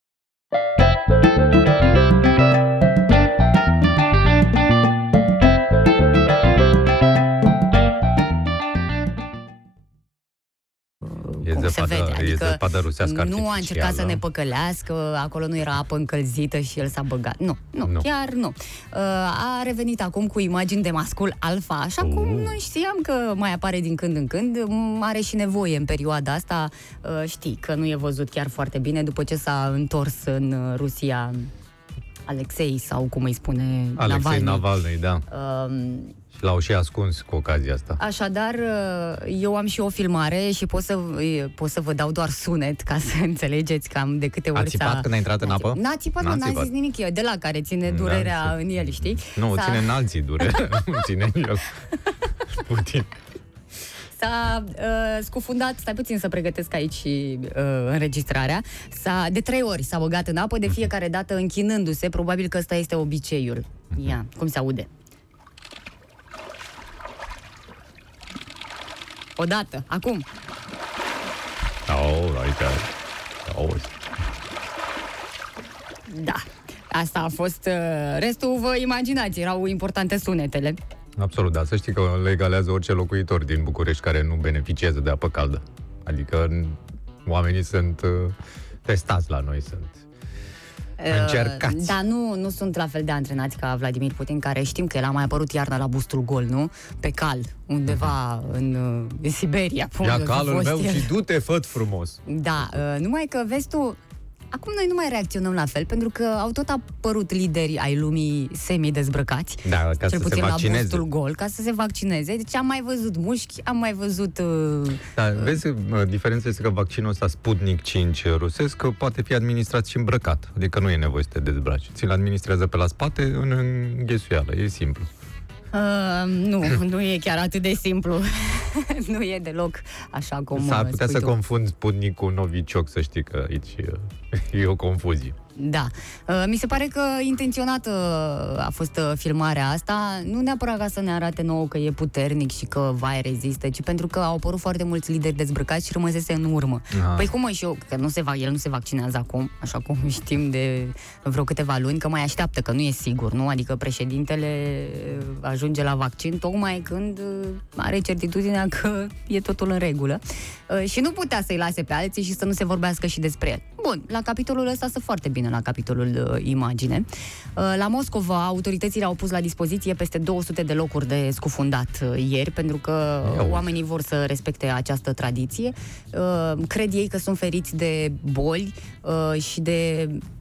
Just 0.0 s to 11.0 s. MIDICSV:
0, 0, Header, 1, 7, 480
1, 0, Start_track
1, 0, Key_signature, -1, "major"
1, 0, Tempo, 579151
1, 662, Time_signature, 4, 2, 24, 8
1, 9127, End_track
2, 0, Start_track
2, 0, Title_t, "Clean electric guitar"
2, 0, Program_c, 0, 27
2, 435, Note_on_c, 0, 74, 64
2, 450, Note_on_c, 0, 77, 83
2, 652, Note_off_c, 0, 74, 0
2, 661, Note_off_c, 0, 77, 0
2, 666, Note_on_c, 0, 72, 68
2, 681, Note_on_c, 0, 76, 86
2, 730, Note_off_c, 0, 72, 0
2, 743, Note_off_c, 0, 76, 0
2, 911, Note_on_c, 0, 69, 57
2, 919, Note_on_c, 0, 72, 77
2, 1130, Note_off_c, 0, 69, 0
2, 1134, Note_off_c, 0, 72, 0
2, 1147, Note_on_c, 0, 69, 59
2, 1152, Note_on_c, 0, 72, 78
2, 1368, Note_off_c, 0, 69, 0
2, 1386, Note_off_c, 0, 72, 0
2, 1386, Note_on_c, 0, 70, 66
2, 1390, Note_on_c, 0, 74, 83
2, 1607, Note_off_c, 0, 70, 0
2, 1620, Note_off_c, 0, 74, 0
2, 1621, Note_on_c, 0, 67, 65
2, 1623, Note_on_c, 0, 72, 84
2, 1962, Note_off_c, 0, 67, 0
2, 1986, Note_off_c, 0, 72, 0
2, 1989, Note_on_c, 0, 70, 66
2, 1990, Note_on_c, 0, 74, 88
2, 2315, Note_off_c, 0, 74, 0
2, 2316, Note_off_c, 0, 70, 0
2, 2331, Note_on_c, 0, 72, 65
2, 2332, Note_on_c, 0, 76, 84
2, 2558, Note_off_c, 0, 72, 0
2, 2580, Note_on_c, 0, 70, 71
2, 2582, Note_off_c, 0, 76, 0
2, 2584, Note_on_c, 0, 74, 88
2, 2802, Note_off_c, 0, 74, 0
2, 2803, Note_off_c, 0, 70, 0
2, 2817, Note_on_c, 0, 79, 98
2, 2824, Note_on_c, 0, 76, 76
2, 4225, Note_off_c, 0, 76, 0
2, 4256, Note_on_c, 0, 74, 64
2, 4259, Note_off_c, 0, 79, 0
2, 4262, Note_on_c, 0, 77, 82
2, 4479, Note_off_c, 0, 74, 0
2, 4480, Note_off_c, 0, 77, 0
2, 4507, Note_on_c, 0, 76, 92
2, 4509, Note_on_c, 0, 72, 68
2, 4724, Note_off_c, 0, 76, 0
2, 4725, Note_off_c, 0, 72, 0
2, 4741, Note_on_c, 0, 69, 57
2, 4745, Note_on_c, 0, 72, 76
2, 4961, Note_off_c, 0, 69, 0
2, 4969, Note_off_c, 0, 72, 0
2, 4979, Note_on_c, 0, 72, 78
2, 4984, Note_on_c, 0, 69, 60
2, 5200, Note_off_c, 0, 72, 0
2, 5203, Note_off_c, 0, 69, 0
2, 5208, Note_on_c, 0, 74, 80
2, 5209, Note_on_c, 0, 70, 67
2, 5434, Note_off_c, 0, 70, 0
2, 5457, Note_off_c, 0, 74, 0
2, 5464, Note_on_c, 0, 67, 67
2, 5467, Note_on_c, 0, 72, 85
2, 5801, Note_off_c, 0, 67, 0
2, 5815, Note_off_c, 0, 72, 0
2, 5818, Note_on_c, 0, 76, 86
2, 5825, Note_on_c, 0, 72, 66
2, 6152, Note_off_c, 0, 72, 0
2, 6173, Note_off_c, 0, 76, 0
2, 6182, Note_on_c, 0, 76, 64
2, 6183, Note_on_c, 0, 79, 86
2, 6401, Note_off_c, 0, 79, 0
2, 6402, Note_off_c, 0, 76, 0
2, 6413, Note_on_c, 0, 77, 83
2, 6423, Note_on_c, 0, 74, 70
2, 6637, Note_off_c, 0, 77, 0
2, 6642, Note_off_c, 0, 74, 0
2, 6656, Note_on_c, 0, 79, 80
2, 6667, Note_on_c, 0, 76, 64
2, 8065, Note_off_c, 0, 79, 0
2, 8070, Note_off_c, 0, 76, 0
2, 9127, End_track
3, 0, Start_track
3, 0, Title_t, "Clean electric guitar"
3, 0, Program_c, 1, 27
3, 659, Note_on_c, 1, 64, 77
3, 770, Note_off_c, 1, 64, 0
3, 1027, Note_on_c, 1, 69, 69
3, 1125, Note_off_c, 1, 69, 0
3, 1264, Note_on_c, 1, 76, 68
3, 1363, Note_off_c, 1, 76, 0
3, 1374, Note_on_c, 1, 64, 64
3, 1486, Note_off_c, 1, 64, 0
3, 1506, Note_on_c, 1, 65, 64
3, 1604, Note_off_c, 1, 65, 0
3, 1618, Note_on_c, 1, 64, 74
3, 1728, Note_off_c, 1, 64, 0
3, 1854, Note_on_c, 1, 64, 65
3, 1966, Note_off_c, 1, 64, 0
3, 1979, Note_on_c, 1, 76, 74
3, 2080, Note_off_c, 1, 76, 0
3, 2579, Note_on_c, 1, 62, 79
3, 2688, Note_off_c, 1, 62, 0
3, 2944, Note_on_c, 1, 70, 67
3, 3041, Note_off_c, 1, 70, 0
3, 3185, Note_on_c, 1, 74, 72
3, 3281, Note_off_c, 1, 74, 0
3, 3300, Note_on_c, 1, 62, 65
3, 3408, Note_off_c, 1, 62, 0
3, 3427, Note_on_c, 1, 67, 65
3, 3523, Note_off_c, 1, 67, 0
3, 3532, Note_on_c, 1, 62, 80
3, 3643, Note_off_c, 1, 62, 0
3, 3781, Note_on_c, 1, 62, 64
3, 3888, Note_off_c, 1, 62, 0
3, 3902, Note_on_c, 1, 74, 70
3, 4000, Note_off_c, 1, 74, 0
3, 4488, Note_on_c, 1, 64, 83
3, 4600, Note_off_c, 1, 64, 0
3, 4857, Note_on_c, 1, 69, 74
3, 4956, Note_off_c, 1, 69, 0
3, 5098, Note_on_c, 1, 76, 74
3, 5196, Note_off_c, 1, 76, 0
3, 5211, Note_on_c, 1, 64, 65
3, 5321, Note_off_c, 1, 64, 0
3, 5332, Note_on_c, 1, 65, 68
3, 5433, Note_off_c, 1, 65, 0
3, 5451, Note_on_c, 1, 64, 78
3, 5561, Note_off_c, 1, 64, 0
3, 5690, Note_on_c, 1, 64, 67
3, 5801, Note_off_c, 1, 64, 0
3, 5820, Note_on_c, 1, 76, 74
3, 5918, Note_off_c, 1, 76, 0
3, 6409, Note_on_c, 1, 58, 85
3, 6520, Note_off_c, 1, 58, 0
3, 6778, Note_on_c, 1, 70, 70
3, 6877, Note_off_c, 1, 70, 0
3, 7019, Note_on_c, 1, 74, 74
3, 7117, Note_off_c, 1, 74, 0
3, 7127, Note_on_c, 1, 62, 65
3, 7240, Note_off_c, 1, 62, 0
3, 7253, Note_on_c, 1, 67, 60
3, 7355, Note_off_c, 1, 67, 0
3, 7368, Note_on_c, 1, 62, 82
3, 7481, Note_off_c, 1, 62, 0
3, 7609, Note_on_c, 1, 62, 71
3, 7722, Note_off_c, 1, 62, 0
3, 7737, Note_on_c, 1, 74, 68
3, 7837, Note_off_c, 1, 74, 0
3, 9127, End_track
4, 0, Start_track
4, 0, Title_t, "Nylon-string guitar"
4, 0, Program_c, 2, 24
4, 1021, Note_on_c, 2, 64, 69
4, 1182, Note_off_c, 2, 64, 0
4, 1279, Note_on_c, 2, 64, 64
4, 1434, Note_off_c, 2, 64, 0
4, 1512, Note_on_c, 2, 60, 68
4, 1669, Note_off_c, 2, 60, 0
4, 1854, Note_on_c, 2, 60, 68
4, 2014, Note_off_c, 2, 60, 0
4, 2563, Note_on_c, 2, 58, 89
4, 2727, Note_off_c, 2, 58, 0
4, 3165, Note_on_c, 2, 62, 67
4, 3329, Note_off_c, 2, 62, 0
4, 3758, Note_on_c, 2, 58, 70
4, 3922, Note_off_c, 2, 58, 0
4, 4008, Note_on_c, 2, 58, 74
4, 4169, Note_off_c, 2, 58, 0
4, 4255, Note_on_c, 2, 57, 69
4, 4413, Note_off_c, 2, 57, 0
4, 4494, Note_on_c, 2, 60, 86
4, 4652, Note_off_c, 2, 60, 0
4, 4857, Note_on_c, 2, 64, 68
4, 5017, Note_off_c, 2, 64, 0
4, 5090, Note_on_c, 2, 64, 72
4, 5252, Note_off_c, 2, 64, 0
4, 5344, Note_on_c, 2, 60, 65
4, 5502, Note_off_c, 2, 60, 0
4, 6154, Note_on_c, 2, 57, 69
4, 6319, Note_off_c, 2, 57, 0
4, 6414, Note_on_c, 2, 58, 89
4, 6573, Note_off_c, 2, 58, 0
4, 6773, Note_on_c, 2, 62, 69
4, 6935, Note_off_c, 2, 62, 0
4, 7010, Note_on_c, 2, 62, 69
4, 7173, Note_off_c, 2, 62, 0
4, 7252, Note_on_c, 2, 58, 67
4, 7414, Note_off_c, 2, 58, 0
4, 7609, Note_on_c, 2, 58, 70
4, 7770, Note_off_c, 2, 58, 0
4, 7852, Note_on_c, 2, 58, 81
4, 8013, Note_off_c, 2, 58, 0
4, 9127, End_track
5, 0, Start_track
5, 0, Title_t, "Fingered electric bass"
5, 0, Program_c, 3, 33
5, 648, Note_on_c, 3, 29, 86
5, 760, Note_off_c, 3, 29, 0
5, 896, Note_on_c, 3, 33, 88
5, 1004, Note_off_c, 3, 33, 0
5, 1129, Note_on_c, 3, 38, 81
5, 1334, Note_off_c, 3, 38, 0
5, 1488, Note_on_c, 3, 29, 76
5, 1590, Note_off_c, 3, 29, 0
5, 1603, Note_on_c, 3, 36, 92
5, 1916, Note_off_c, 3, 36, 0
5, 1971, Note_on_c, 3, 48, 85
5, 2470, Note_off_c, 3, 48, 0
5, 2570, Note_on_c, 3, 31, 91
5, 2679, Note_off_c, 3, 31, 0
5, 2807, Note_on_c, 3, 34, 97
5, 2917, Note_off_c, 3, 34, 0
5, 3039, Note_on_c, 3, 40, 81
5, 3246, Note_off_c, 3, 40, 0
5, 3413, Note_on_c, 3, 31, 80
5, 3512, Note_off_c, 3, 31, 0
5, 3520, Note_on_c, 3, 34, 93
5, 3832, Note_off_c, 3, 34, 0
5, 3888, Note_on_c, 3, 46, 86
5, 4387, Note_off_c, 3, 46, 0
5, 4485, Note_on_c, 3, 29, 99
5, 4595, Note_off_c, 3, 29, 0
5, 4730, Note_on_c, 3, 33, 88
5, 4837, Note_off_c, 3, 33, 0
5, 4964, Note_on_c, 3, 38, 79
5, 5168, Note_off_c, 3, 38, 0
5, 5329, Note_on_c, 3, 34, 82
5, 5428, Note_off_c, 3, 34, 0
5, 5437, Note_on_c, 3, 36, 94
5, 5750, Note_off_c, 3, 36, 0
5, 5812, Note_on_c, 3, 48, 87
5, 6310, Note_off_c, 3, 48, 0
5, 6404, Note_on_c, 3, 31, 96
5, 6514, Note_off_c, 3, 31, 0
5, 6646, Note_on_c, 3, 34, 93
5, 6756, Note_off_c, 3, 34, 0
5, 6882, Note_on_c, 3, 40, 87
5, 7087, Note_off_c, 3, 40, 0
5, 7253, Note_on_c, 3, 41, 83
5, 7351, Note_off_c, 3, 41, 0
5, 7364, Note_on_c, 3, 34, 87
5, 7675, Note_off_c, 3, 34, 0
5, 7734, Note_on_c, 3, 46, 82
5, 8032, Note_off_c, 3, 46, 0
5, 8090, Note_on_c, 3, 31, 72
5, 8208, Note_off_c, 3, 31, 0
5, 8217, Note_on_c, 3, 33, 70
5, 8323, Note_off_c, 3, 33, 0
5, 9127, End_track
6, 0, Start_track
6, 0, Title_t, "Muted nylon-string guitar strokes"
6, 653, Note_on_c, 9, 29, 83
6, 736, Note_off_c, 9, 29, 0
6, 2089, Note_on_c, 9, 29, 73
6, 2172, Note_off_c, 9, 29, 0
6, 2933, Note_on_c, 9, 29, 69
6, 3016, Note_off_c, 9, 29, 0
6, 5692, Note_on_c, 9, 29, 75
6, 5775, Note_off_c, 9, 29, 0
6, 5931, Note_on_c, 9, 29, 80
6, 6013, Note_off_c, 9, 29, 0
6, 8096, Note_on_c, 9, 29, 74
6, 8179, Note_off_c, 9, 29, 0
6, 9127, End_track
7, 0, Start_track
7, 0, Title_t, "Drums"
7, 666, Note_on_c, 9, 68, 65
7, 748, Note_off_c, 9, 68, 0
7, 1025, Note_on_c, 9, 63, 70
7, 1025, Note_on_c, 9, 68, 63
7, 1108, Note_off_c, 9, 63, 0
7, 1108, Note_off_c, 9, 68, 0
7, 1271, Note_on_c, 9, 63, 63
7, 1354, Note_off_c, 9, 63, 0
7, 1381, Note_on_c, 9, 68, 60
7, 1382, Note_on_c, 9, 64, 66
7, 1464, Note_off_c, 9, 68, 0
7, 1465, Note_off_c, 9, 64, 0
7, 1745, Note_on_c, 9, 63, 72
7, 1828, Note_off_c, 9, 63, 0
7, 1868, Note_on_c, 9, 68, 61
7, 1951, Note_off_c, 9, 68, 0
7, 2106, Note_on_c, 9, 68, 65
7, 2189, Note_off_c, 9, 68, 0
7, 2333, Note_on_c, 9, 63, 61
7, 2333, Note_on_c, 9, 64, 65
7, 2416, Note_off_c, 9, 63, 0
7, 2416, Note_off_c, 9, 64, 0
7, 2457, Note_on_c, 9, 63, 73
7, 2540, Note_off_c, 9, 63, 0
7, 2590, Note_on_c, 9, 68, 66
7, 2673, Note_off_c, 9, 68, 0
7, 2937, Note_on_c, 9, 63, 71
7, 2956, Note_on_c, 9, 68, 61
7, 3020, Note_off_c, 9, 63, 0
7, 3039, Note_off_c, 9, 68, 0
7, 3179, Note_on_c, 9, 63, 59
7, 3262, Note_off_c, 9, 63, 0
7, 3287, Note_on_c, 9, 64, 57
7, 3305, Note_on_c, 9, 68, 66
7, 3370, Note_off_c, 9, 64, 0
7, 3387, Note_off_c, 9, 68, 0
7, 3664, Note_on_c, 9, 63, 65
7, 3747, Note_off_c, 9, 63, 0
7, 3776, Note_on_c, 9, 68, 63
7, 3859, Note_off_c, 9, 68, 0
7, 4017, Note_on_c, 9, 68, 61
7, 4099, Note_off_c, 9, 68, 0
7, 4258, Note_on_c, 9, 63, 50
7, 4258, Note_on_c, 9, 64, 58
7, 4341, Note_off_c, 9, 63, 0
7, 4341, Note_off_c, 9, 64, 0
7, 4378, Note_on_c, 9, 63, 59
7, 4461, Note_off_c, 9, 63, 0
7, 4497, Note_on_c, 9, 68, 66
7, 4579, Note_off_c, 9, 68, 0
7, 4857, Note_on_c, 9, 63, 61
7, 4864, Note_on_c, 9, 68, 61
7, 4940, Note_off_c, 9, 63, 0
7, 4947, Note_off_c, 9, 68, 0
7, 5098, Note_on_c, 9, 63, 54
7, 5181, Note_off_c, 9, 63, 0
7, 5210, Note_on_c, 9, 64, 52
7, 5219, Note_on_c, 9, 68, 62
7, 5293, Note_off_c, 9, 64, 0
7, 5302, Note_off_c, 9, 68, 0
7, 5582, Note_on_c, 9, 63, 61
7, 5665, Note_off_c, 9, 63, 0
7, 5708, Note_on_c, 9, 68, 63
7, 5791, Note_off_c, 9, 68, 0
7, 5936, Note_on_c, 9, 68, 65
7, 6019, Note_off_c, 9, 68, 0
7, 6183, Note_on_c, 9, 63, 55
7, 6183, Note_on_c, 9, 64, 61
7, 6266, Note_off_c, 9, 63, 0
7, 6266, Note_off_c, 9, 64, 0
7, 6313, Note_on_c, 9, 63, 65
7, 6396, Note_off_c, 9, 63, 0
7, 6422, Note_on_c, 9, 68, 66
7, 6505, Note_off_c, 9, 68, 0
7, 6782, Note_on_c, 9, 68, 62
7, 6785, Note_on_c, 9, 63, 69
7, 6785, Note_on_c, 9, 64, 62
7, 6865, Note_off_c, 9, 68, 0
7, 6868, Note_off_c, 9, 63, 0
7, 6868, Note_off_c, 9, 64, 0
7, 7142, Note_on_c, 9, 68, 60
7, 7224, Note_off_c, 9, 68, 0
7, 7515, Note_on_c, 9, 63, 68
7, 7597, Note_off_c, 9, 63, 0
7, 7629, Note_on_c, 9, 68, 63
7, 7712, Note_off_c, 9, 68, 0
7, 7757, Note_on_c, 9, 63, 48
7, 7840, Note_off_c, 9, 63, 0
7, 7860, Note_on_c, 9, 68, 66
7, 7871, Note_on_c, 9, 63, 50
7, 7943, Note_off_c, 9, 68, 0
7, 7954, Note_off_c, 9, 63, 0
7, 7999, Note_on_c, 9, 63, 53
7, 8082, Note_off_c, 9, 63, 0
7, 8112, Note_on_c, 9, 64, 66
7, 8195, Note_off_c, 9, 64, 0
7, 8240, Note_on_c, 9, 64, 74
7, 8323, Note_off_c, 9, 64, 0
7, 9127, End_track
0, 0, End_of_file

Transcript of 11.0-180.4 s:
E cum se zăpadă- vede. e Adică zăpadă rusească nu a încercat să artificială. ne păcălească, acolo nu era apă încălzită și el s-a băgat. Nu, nu, Nu. nu. chiar nu. Uh, A revenit acum cu imagini de mascul alfa, așa cum Uh. noi știam că mai apare din când în când. M, Are și nevoie în perioada asta. Uh, Știi că nu e văzut chiar foarte bine după ce s-a întors în uh, Rusia Alexei sau cum îi spune Alexei Navalny. Navalny, da. Um, Și l-au și ascuns cu ocazia asta. Așadar, eu am și o filmare și pot să, pot să vă dau doar sunet ca să înțelegeți cam de câte ori țipat s-a... când a intrat în N-a apă? țipat. N-a țipat, N-a nu, n-a țipat. zis nimic. E de la care ține Da, durerea știu. în el, știi? Nu, S-a- ține în alții durere, nu ține în el. Putin. S-a uh, scufundat, stai puțin să pregătesc aici și uh, înregistrarea, s-a, de trei ori s-a băgat în apă, de fiecare dată închinându-se, probabil că ăsta este obiceiul. Ia, cum se aude. Odată, acum. Oh, uite. Auzi. Da. Asta a fost uh, restul, vă imaginați, erau importante sunetele. Absolut, dar să știi că legalează orice locuitor din București care nu beneficiază de apă caldă. Adică n- oamenii sunt uh, testați la noi, sunt încercați. Uh, Dar nu, nu sunt la fel de antrenați ca Vladimir Putin, care știm că el a mai apărut iarna la bustul gol, nu? Pe cal, undeva în, uh, în Siberia. pe Ia unde a calul fost meu el. și du-te, făt frumos. Da, uh, numai că, vezi tu, acum noi nu mai reacționăm la fel, pentru că au tot apărut lideri ai lumii semi-dezbrăcați. Da, ca cel să se puțin la vaccineze. bustul gol, ca să se vaccineze. Deci am mai văzut mușchi, am mai văzut... Uh, Da, vezi, mă, diferența este că vaccinul ăsta Sputnik 5 rusesc că poate fi administrat și îmbrăcat. Adică nu e nevoie să te dezbraci. Ți-l administrează pe la spate în înghesuială. E simplu. Uh, nu, nu e chiar atât de simplu. nu e deloc așa cum S-ar uh, putea spui să tu. confund Sputnik cu Novicioc, să știi că aici uh, e o confuzie. Da. Uh, Mi se pare că intenționată a fost uh, filmarea asta, nu neapărat ca să ne arate nouă că e puternic și că vai rezistă, ci pentru că au apărut foarte mulți lideri dezbrăcați și rămăsese în urmă. Ah. Păi cum mă și eu, că nu se va, el nu se vaccinează acum, așa cum știm de vreo câteva luni, că mai așteaptă, că nu e sigur, nu? Adică președintele uh, ajunge la vaccin tocmai când uh, are certitudinea că e totul în regulă. Uh, Și nu putea să-i lase pe alții și să nu se vorbească și despre el. Bun, la capitolul ăsta sunt foarte bine la capitolul uh, imagine. Uh, La Moscova, autoritățile au pus la dispoziție peste 200 de locuri de scufundat uh, ieri, pentru că Ia uite. oamenii vor să respecte această tradiție. Uh, Cred ei că sunt feriți de boli uh, și de